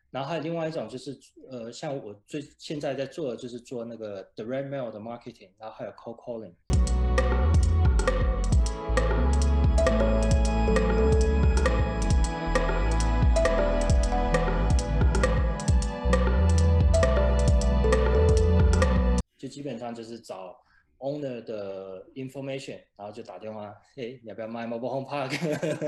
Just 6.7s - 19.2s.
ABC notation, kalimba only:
X:1
M:4/4
L:1/16
Q:"Swing 16ths" 1/4=134
K:Bdor
V:1 name="Kalimba"
z16 | z8 z3 e2 c3- | c z2 A2 z A A z8 | z8 z3 e2 d3- |
d z f6 z8 | z8 z3 e2 d3- | d z2 A2 z A A z8 |]